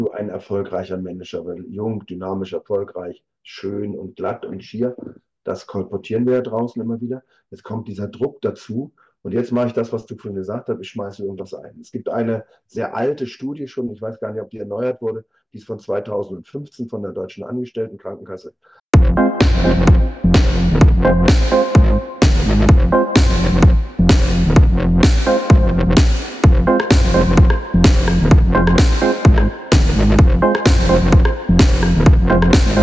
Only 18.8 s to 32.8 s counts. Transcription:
18.94 F1, kick
19.17 G#3 C4 F4 C5
19.40 F2, kick, snare
19.53 F1
19.64 G#3 C4 F4 C5
19.77 F1
19.87 kick
20.24 F1
20.34 kick, snare
20.70 D#1
20.81 kick
20.94 F1
21.05 G#3 C4 F4 C5
21.28 kick, snare
21.51 G#3 C4 F4 C5
21.75 G#1, kick
22.22 D#1, kick, snare
22.45 G#1
22.69 F1, kick
22.92 G#3 C4 F4 C5
23.16 F2, kick, snare
23.28 F1
23.52 F1
23.62 kick
23.99 F1
24.09 kick, snare
24.45 D#1
24.56 kick
24.69 F1
25.03 kick, snare
25.26 G#3 C4 F4 C5
25.50 G#1, kick
25.63 F1
25.86 F1
25.97 kick, snare
26.44 F1, kick
26.67 G#3 C4 F4 C5
26.80 cross-stick
26.90 F2, kick, snare
27.03 F1
27.14 G#3 C4 F4 C5
27.27 F1
27.37 kick
27.50 cross-stick
27.74 F1
27.84 kick, snare
28.08 cross-stick
28.20 D#1
28.31 kick
28.44 F1
28.55 G#3 C4 F4 C5
28.67 cross-stick
28.78 kick, snare
29.01 G#3 C4 F4 C5
29.25 G#1, kick
29.38 cross-stick
29.72 D#1, kick, snare
29.95 G#1
30.19 F1, kick
30.42 G#3 C4 F4 C5
30.55 cross-stick
30.66 F2, kick, snare
30.78 F1
30.89 G#3 C4 F4 C5
31.02 F1
31.12 kick
31.25 cross-stick
31.49 F1
31.59 kick, snare
31.83 cross-stick
31.95 D#1
32.06 kick
32.19 F1
32.30 G#3 C4 F4 C5
32.42 cross-stick
32.53 F1, kick, snare
32.66 G#1
32.76 G#3 C4 F4 C5

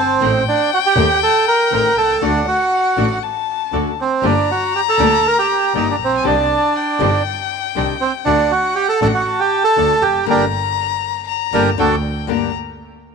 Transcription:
Already playing: G1 A5
0.00 C4
0.20 A1 D#3 A3 C4 D#4 G5
0.48 D4
0.74 F#4
0.86 G4
0.96 D#2 D#3 A3 C4 D#4
1.23 A4
1.48 A#4
1.70 A1 D#3 A3 C4 D#4 A#4
1.97 C2 A4
2.21 D2 D3 A3 D4 F#4 F#5
2.48 F#4
2.97 A1 D3 A3 D4 F#4
3.23 A5
3.72 D2 D3 A3 D4 F#4
4.01 C4
4.22 G1 D3 G3 A#3 D4 G4 A#5
4.51 F#4
4.75 G4
4.89 A4
4.98 D2 D3 G3 A#3 D4 G4
5.27 A#4
5.39 G4
5.74 G1 D3 G3 A#3 D4 D#4 G4
5.91 D4
5.99 A#1
6.04 C4
6.17 G#5
6.23 C2 C3 D#3 G3 C4 D4 D#4 G4 A5
6.76 G5
6.99 G1 C3 D#3 G3 C4 D4 D#4 G4
7.75 C2 C3 D#3 G3 C4 D4 D#4 G4
8.01 C4
8.24 D2 D3 A3 D4 F#4 F#5
8.51 F#4
8.75 G4
8.89 A4
9.01 A1 D3 A3 D4 F#4 A4
9.14 F#4
9.26 A5
9.40 G4
9.64 A4
9.76 D2 D3 A3 D4 F#4
10.02 F1 G4
10.26 G1 D3 G3 A#3 D4 G4 A#5
10.30 D4 G4 A#4
11.28 A#5
11.53 G1 D3 G3 A#3 D4 G4 A#4
11.78 D2 A3 C4 D4 F#4 A4 G5
12.27 G1 G2 D3 G3 A#3 D4 G4 A#5

